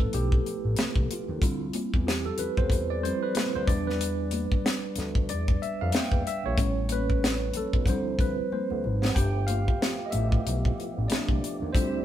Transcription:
Already playing: F3 A3 B3 E4 A4 B4
0.13 B1 G4, closed hi-hat, muted conga, low conga
0.32 kick
0.46 closed hi-hat, muted conga
0.65 A1
0.76 C2, snare, closed hi-hat, high conga
0.96 C2, kick, high conga
1.11 F4, closed hi-hat, muted conga
1.28 D#2, low conga
1.42 D2 G3 C4 E4 F4, kick, closed hi-hat
1.73 closed hi-hat, muted conga, high conga
1.94 E2, kick
2.07 G4, snare, closed hi-hat
2.25 A4
2.38 E2 B4, closed hi-hat, muted conga, low conga
2.57 E2 C5, kick
2.70 kick, closed hi-hat, low conga
2.90 D5
3.03 F3 G3 C4 E4 C5, closed hi-hat, muted conga
3.23 B4
3.35 snare, closed hi-hat, muted conga, high conga
3.54 D2 C5, high conga
3.67 E2 G3 B3 D4 D5, kick, closed hi-hat
3.86 B4, snare, low conga
4.01 closed hi-hat
4.31 closed hi-hat, high conga
4.52 kick
4.65 snare, closed hi-hat, muted conga
4.96 D2, snare, closed hi-hat, muted conga, low conga
5.15 kick
5.29 E2 D5, closed hi-hat, muted conga, low conga
5.48 kick
5.62 E5, closed hi-hat, muted conga
5.81 F2 F5
5.92 E2 G5, snare, closed hi-hat, muted conga, high conga
6.12 E2, kick, high conga
6.26 E5, closed hi-hat, muted conga
6.44 A#1 C#5, low conga
6.57 A1 G3 B3 C#4, kick, closed hi-hat
6.89 B4, closed hi-hat, high conga
7.10 kick
7.24 snare, closed hi-hat
7.54 B1 A4, closed hi-hat, muted conga, high conga, low conga
7.73 B1, kick
7.86 D2 F3 G3 C4 E4 C5, kick, closed hi-hat, muted conga, low conga
8.19 B4, kick, closed hi-hat, muted conga
8.52 C5, muted conga, high conga
8.70 D2, high conga
8.84 G#1, muted conga
9.02 snare, low conga
9.09 F#5
9.15 G1 F3 A3 B3 G4 G5, kick, closed hi-hat, muted conga
9.47 F4 F5, closed hi-hat, high conga
9.68 kick
9.82 snare, closed hi-hat
10.06 D#5
10.11 A1 F3 A3 B3 E4 E5, closed hi-hat, low conga
10.32 kick
10.45 B1, closed hi-hat, muted conga
10.65 kick
10.78 closed hi-hat, muted conga
10.98 A1
11.08 C2 D4 D5, snare, closed hi-hat, muted conga, high conga
11.29 C2, kick, high conga
11.43 closed hi-hat, muted conga
11.60 D#2, low conga
11.73 D2 G3 C4 E4 F4 G4 C5 E5, kick, closed hi-hat

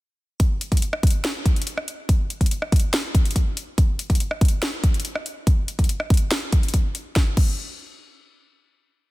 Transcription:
0.40 kick, closed hi-hat
0.61 closed hi-hat
0.72 kick, closed hi-hat
0.77 closed hi-hat
0.82 closed hi-hat
0.93 cross-stick
1.03 kick, closed hi-hat
1.07 closed hi-hat
1.10 closed hi-hat
1.25 snare, closed hi-hat
1.46 kick, closed hi-hat
1.56 closed hi-hat
1.62 closed hi-hat
1.67 closed hi-hat
1.77 cross-stick
1.88 closed hi-hat
2.09 kick, closed hi-hat
2.30 closed hi-hat
2.41 kick, closed hi-hat
2.46 closed hi-hat
2.51 closed hi-hat
2.62 cross-stick
2.72 kick, closed hi-hat
2.76 closed hi-hat
2.80 closed hi-hat
2.94 snare, closed hi-hat
3.15 kick, closed hi-hat
3.25 closed hi-hat
3.31 closed hi-hat
3.36 kick, closed hi-hat
3.57 closed hi-hat
3.78 kick, closed hi-hat
3.99 closed hi-hat
4.10 kick, closed hi-hat
4.15 closed hi-hat
4.20 closed hi-hat
4.31 cross-stick
4.41 kick, closed hi-hat
4.45 closed hi-hat
4.48 closed hi-hat
4.63 snare, closed hi-hat
4.84 kick, closed hi-hat
4.94 closed hi-hat
5.00 closed hi-hat
5.05 closed hi-hat
5.15 cross-stick
5.26 closed hi-hat
5.47 kick, closed hi-hat
5.68 closed hi-hat
5.79 kick, closed hi-hat
5.84 closed hi-hat
5.89 closed hi-hat
6.00 cross-stick
6.10 kick, closed hi-hat
6.14 closed hi-hat
6.17 closed hi-hat
6.31 snare, closed hi-hat
6.52 kick, closed hi-hat
6.63 closed hi-hat
6.68 closed hi-hat
6.74 kick, closed hi-hat
6.95 closed hi-hat
7.16 kick, snare
7.37 kick, crash

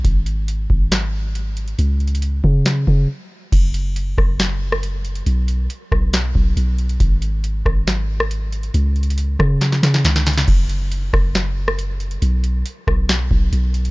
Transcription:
0.04 G#1, kick, closed hi-hat
0.26 closed hi-hat
0.48 closed hi-hat
0.70 G#1, kick
0.92 snare, closed hi-hat
1.35 closed hi-hat
1.57 closed hi-hat
1.68 closed hi-hat
1.78 C#2, closed hi-hat
2.00 closed hi-hat
2.08 closed hi-hat
2.15 closed hi-hat
2.22 closed hi-hat
2.44 C#3, kick
2.66 snare, closed hi-hat
2.87 C#3, kick
3.52 F#1, kick, closed hi-hat, crash
3.74 closed hi-hat
3.96 closed hi-hat
4.18 F#1, kick, cross-stick
4.39 snare, closed hi-hat
4.72 cross-stick
4.83 closed hi-hat
5.05 closed hi-hat
5.15 closed hi-hat
5.26 B1, closed hi-hat
5.48 closed hi-hat
5.70 closed hi-hat
5.92 B1, kick, cross-stick
6.13 snare, closed hi-hat
6.35 B1, kick
6.57 B1, closed hi-hat
6.79 closed hi-hat
6.89 closed hi-hat
7.00 G#1, kick, closed hi-hat
7.22 closed hi-hat
7.44 closed hi-hat
7.66 G#1, kick, cross-stick
7.87 snare, closed hi-hat
8.20 cross-stick
8.31 closed hi-hat
8.52 closed hi-hat
8.63 closed hi-hat
8.74 C#2, closed hi-hat
8.96 closed hi-hat
9.03 closed hi-hat
9.10 closed hi-hat
9.18 closed hi-hat
9.39 C#3, kick, cross-stick
9.61 snare, closed hi-hat
9.72 snare
9.83 C#3, snare
9.94 snare
10.04 C#2, snare, closed hi-hat
10.16 snare
10.26 snare, closed hi-hat
10.33 closed hi-hat
10.38 snare, closed hi-hat
10.48 F#1, kick, crash
10.69 closed hi-hat
10.91 closed hi-hat
11.13 F#1, kick, cross-stick
11.35 snare, closed hi-hat
11.68 cross-stick
11.79 closed hi-hat
12.00 closed hi-hat
12.11 closed hi-hat
12.22 B1, closed hi-hat
12.44 closed hi-hat
12.66 closed hi-hat
12.87 B1, kick, cross-stick
13.09 snare, closed hi-hat
13.31 B1, kick
13.52 B1, closed hi-hat
13.74 closed hi-hat
13.85 closed hi-hat

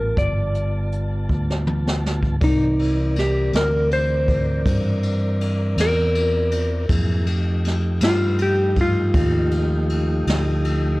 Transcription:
Already playing: A1 G3 B3 F4 A#4 A5
0.17 G1 D5, kick, closed hi-hat
0.55 closed hi-hat
0.92 closed hi-hat
1.29 D2, kick
1.51 snare
1.67 mid tom
1.88 snare
2.06 snare
2.23 kick
2.40 C2 E3 C4 D#4 A#4 D5, kick, ride
2.79 ride
3.16 G4, snare, ride
3.53 D2 A#4, snare, ride
3.91 C5, ride
4.28 kick, ride
4.66 G2, kick, ride
5.03 ride
5.41 ride
5.77 E2, snare, ride
5.81 A#4
6.15 ride
6.52 ride
6.89 F2 F#3 A#3 E4 G#4, kick, ride
7.26 F3 A3 D#4 G4, ride
7.65 snare, ride
8.01 G2 F4, snare, ride
8.39 G4, ride
8.76 kick, ride
8.81 F4
9.14 D#2, kick, ride
9.51 ride
9.89 ride
10.27 D2, snare, ride
10.65 ride

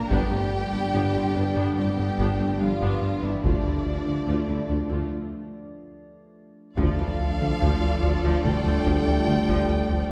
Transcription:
Already playing: A#3 A#5
0.10 G1 G2 D3 G3 B3 D4 G4 D5 G5, taiko
0.31 G1 G2 A3 C4 G4
0.53 G2
0.73 G1 G3 B3 D4
0.94 G1 G2 G3 B3 D4
1.15 G1 G2 A3 C4 G4
1.35 G1 G2 B3 D4 G4
1.56 G1 G2 G3 B3 D4
1.77 G1 G3 A3 C4 D4 G4 G5
1.98 G1 G2 B3 D4
2.18 G1 G2 G3 B3 D4, taiko
2.39 G1 G2 A3 B3 C4
2.60 G1 F3 G3 B3 D4 F4 F5
2.80 G1 G2 G3 B3 D4, taiko
3.02 G2
3.22 G1 G2 E3 B3 D4 E4 E5
3.43 D2 D3 F3 A3 D4 F4 D5, taiko
3.64 D2 G3 D4 E4
3.86 D2
4.06 D2 D3 F3 A3 D4
4.27 D2 D3 A3 F4
4.48 D2 G3 D4 E4
4.69 D2 A3 D4 F4
4.90 D2 D3 A3 F4
6.76 D2 D3 F3 A3 D4 F4 A4 D5 F5, taiko, sub drop
6.99 D2 E3 D4
7.20 D2
7.40 D2 D3 A3
7.61 D2 D3 F3
7.82 D2 E3 D4
8.02 D2 F3 D4
8.23 D2 D3 F3
8.44 D2 D3 E3 G3 A3 G5, taiko mid
8.65 D2 F3
8.86 D2 D3 F3, taiko
9.07 D2 E3 F3
9.27 D2 D3 F3 A3
9.49 D2 D3 F3, taiko
9.69 D2
9.90 D2 F3

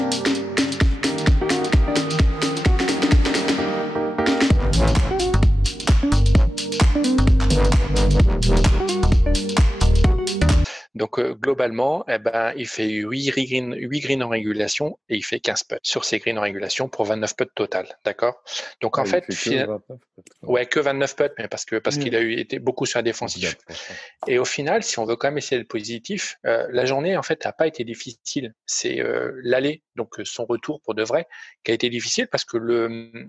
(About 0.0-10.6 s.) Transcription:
Already playing: G3 A#3 C4 D4 G4 A#4 D5 A#5, riser
0.12 open hi-hat, shekere
0.26 snare, closed hi-hat, shekere
0.35 closed hi-hat, shekere
0.58 snare, open hi-hat, shekere
0.72 closed hi-hat, shekere
0.81 D#3, kick, snare, closed hi-hat
0.96 A#4 G5
1.04 A#3 D#4 G4, snare, open hi-hat, shekere
1.18 closed hi-hat, shekere
1.27 kick, snare, closed hi-hat
1.37 D#6
1.41 A#3 D#4 G4
1.50 F#4, snare, open hi-hat, shekere
1.64 closed hi-hat, shekere
1.73 A#3 D#4 G4, kick, snare, closed hi-hat
1.88 D4
1.96 snare, open hi-hat, shekere
2.10 closed hi-hat, shekere
2.20 kick, snare, closed hi-hat
2.43 snare, open hi-hat, shekere
2.56 closed hi-hat, shekere
2.66 F#4, kick, snare, closed hi-hat
2.80 F#4, snare
2.89 A#3 D#4 G4, snare, open hi-hat, shekere
3.02 D4, snare, closed hi-hat, shekere
3.12 kick, snare, closed hi-hat, shekere
3.26 A#3 D#4 G4, snare
3.35 snare, open hi-hat, shekere
3.49 snare, closed hi-hat, shekere
3.58 A#3 D#4 G4
3.95 A#3 D#4 G4
4.18 A#3 D#4 G4
4.27 snare
4.41 snare
4.50 G1 G3 D4 A#4, kick, closed hi-hat, impact, shekere
4.73 A1, open hi-hat, shekere
4.88 closed hi-hat, shekere
4.96 kick, clap
5.11 G4
5.20 F#4, open hi-hat, shekere
5.34 G1, closed hi-hat, shekere
5.43 kick, closed hi-hat, shekere
5.65 open hi-hat, shekere
5.80 closed hi-hat, shekere
5.88 kick, clap, closed hi-hat
6.03 D4
6.12 G1, open hi-hat, shekere
6.26 closed hi-hat, shekere
6.35 A1, kick, closed hi-hat, shekere
6.58 open hi-hat, shekere
6.72 closed hi-hat, shekere
6.81 kick, clap, closed hi-hat
6.95 D4
7.04 C4, open hi-hat, shekere
7.18 G1, closed hi-hat, shekere
7.27 kick, closed hi-hat, shekere
7.41 clap
7.50 G1, open hi-hat, shekere
7.65 closed hi-hat, shekere
7.73 kick, clap, closed hi-hat
7.88 G1
7.96 open hi-hat, shekere
8.10 closed hi-hat, shekere
8.20 D#1 G4 A#4, kick, closed hi-hat, shekere
8.43 D#1, open hi-hat, shekere
8.57 closed hi-hat, shekere
8.65 kick, clap
8.80 G4
8.88 F#4, open hi-hat, shekere
9.03 D#1, closed hi-hat, shekere
9.12 kick, closed hi-hat, shekere
9.26 D4
9.35 open hi-hat, shekere
9.49 closed hi-hat, shekere
9.58 kick, clap, closed hi-hat
9.81 D#1, open hi-hat, shekere
9.95 closed hi-hat, shekere
10.04 D#1 F#4 C5, kick, closed hi-hat
10.18 F#4
10.27 open hi-hat, shekere
10.41 D#2 D4, closed hi-hat, shekere
10.50 kick, clap, closed hi-hat, shekere

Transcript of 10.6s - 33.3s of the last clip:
Donc euh, globalement, eh ben, il fait 8 greens, 8 greens en régulation et il fait 15 putts sur ces greens en régulation pour 29 putts total, d'accord? Donc en Ah, il fait, fait que final- 29 peut-être. ouais, que 29 putts, mais parce que parce Mm. qu'il a eu été beaucoup sur la défensive. Et au final, si on veut quand même essayer d'être positif, euh, la journée en fait n'a pas été difficile. C'est euh, l'aller, donc euh, son retour pour de vrai, qui a été difficile parce que le